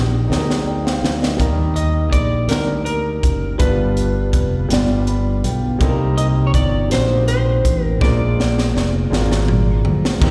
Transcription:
Already playing: A#1 D#3 D#4 G4 A#4
0.28 D2 D#4 G4 G#4
0.32 snare
0.38 A#4
0.51 snare
0.67 D5 G5
0.85 C5 F5, snare
1.03 D2, snare
1.22 A#4 D#5, snare
1.37 D#2 D#3 G3 A#3 D#4 A#4, kick, closed hi-hat
1.76 D#5, closed hi-hat
2.12 A#1 D5, kick, closed hi-hat
2.48 D2 G3 A#3 D4 D#4 G4 A#4, snare, closed hi-hat
2.85 A#4, closed hi-hat
3.23 F#1, kick, closed hi-hat
3.58 G1 G2 G3 B3 D4 F4 B4, kick, closed hi-hat
3.97 closed hi-hat
4.33 F1, kick, closed hi-hat
4.69 G1 G3 B3 D4 F4, closed hi-hat
4.73 D5, snare
5.07 B5, closed hi-hat
5.44 B1 G5, closed hi-hat
5.79 C2 C3 G3 A#3 C4 D#4 A4, kick, closed hi-hat
5.89 A#4
6.18 D#5, closed hi-hat
6.47 C#5
6.54 G1 D5, kick, closed hi-hat
6.90 A#1 G3 A#3 C4 D#4 F#4 C5, snare, closed hi-hat
7.00 G4
7.28 C5, closed hi-hat
7.65 A1, kick, closed hi-hat
7.84 A#4
8.00 A#1 A#2 G#3 A#3 D4 F4 D5, kick, snare
8.04 A#4
8.40 snare
8.59 snare
8.75 F1, snare
9.10 G#1 G#3 A#3 D4 F4 A#4, snare
9.32 snare
9.48 mid tom
9.85 D2, floor tom
10.05 snare
10.20 D#2 D#3 A#3 D#4 G4 C5, kick, crash

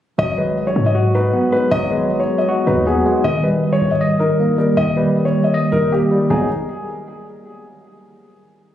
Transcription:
0.18 G#1 F#3 D#5
0.38 G#3 B4
0.67 C#5
0.76 G#2
0.86 D#5
0.95 F#4
1.15 D#4 B4
1.33 B3
1.52 G#3 B4
1.71 G#1 F#3 D#5
1.90 G#3 B4
2.20 C#5
2.38 D#5
2.49 F#4
2.67 D#2 D#4 B4
2.86 B3 G#4
3.06 G#3
3.24 D#1 D#3 D#5
3.43 G3 B4
3.63 G1
3.72 D#1 C#5
3.82 C#1
3.91 D#5
4.01 D#5
4.19 D#4 A#4
4.40 A#3
4.58 G3 A#4
4.77 D#1 D#3 D#5
4.97 G3 B4
5.25 C#5
5.44 D#5
5.54 D#5
5.72 D#1 D#4 A#4
5.92 A#3 G4
6.11 G3
6.30 G#1 F#3 G#3 B3 D#4 G#4

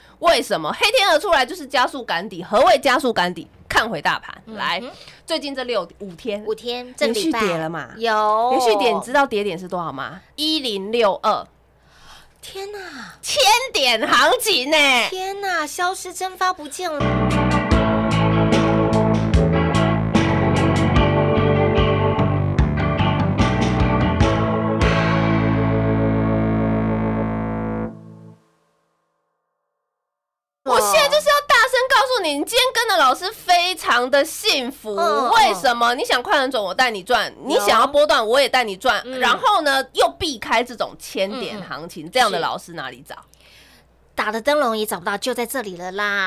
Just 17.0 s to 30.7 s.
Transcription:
Already playing: B1 G3 A3 D4 G4
17.30 G3 A3 D4 G4, closed hi-hat, shaker
17.50 A3 D4 G4, closed hi-hat, shaker
17.70 A1 A2 E3 A3 C#4 E4, kick, closed hi-hat
18.10 A1 E3 A3 C#4 E4, closed hi-hat
18.31 A3 C#4 E4
18.51 A1 A2 E3 A3 C#4 E4, snare, closed hi-hat
18.92 A1 A4, closed hi-hat
19.13 muted clean electric guitar stroke, snare
19.33 E2 E3 A3 C#4 G4, kick, closed hi-hat
19.53 A3 C#4 E4
19.69 F4
19.73 A1 E3 A3 C#4 E4 F#4, closed hi-hat
19.94 muted clean electric guitar stroke
20.14 F#1 A2 E3 A3 C#4 E4 A4, snare, closed hi-hat
20.42 G4
20.54 E3 A3 C#4 E4, closed hi-hat
20.70 E4 F#4
20.76 A3 C#4, closed hi-hat
20.94 G1 G3 A3 D4 E4 G4, kick, high tom
21.24 F#4
21.35 G1 G3 A3 D4 G4, high tom
21.52 G4
21.56 A3 D4
21.75 G1 G3 A3 D4 G4, kick
22.05 A4
22.18 G1, mid tom
22.37 muted clean electric guitar stroke
22.58 D2, kick, mid tom
22.77 A3 D4 G4, mid tom
22.98 G1 G3 A3 D4 G4, mid tom
23.19 muted clean electric guitar stroke, mid tom
23.38 B1 G3 A3 D4 G4, kick, snare
23.60 snare
23.79 G3 A3 D4 G4, kick
24.00 A3 D4 G4, floor tom
24.19 A1 A2 E3 A3 C#4 E4 A4 C#5, kick, snare
24.80 A1 A2 E3 A3 C#4, kick, crash
24.84 E4

